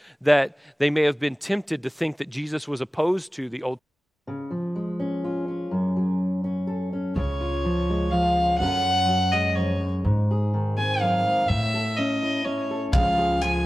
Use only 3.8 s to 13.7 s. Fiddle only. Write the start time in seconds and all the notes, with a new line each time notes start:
7.16 C#5
8.10 F5
8.58 F#5
9.32 D#5
9.55 C#5
10.77 G#5
11.01 F5
11.48 E5
11.97 D#5
12.45 C#5
12.93 F5
13.41 G#5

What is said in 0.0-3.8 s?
that they may have been tempted to think that Jesus was opposed to the Old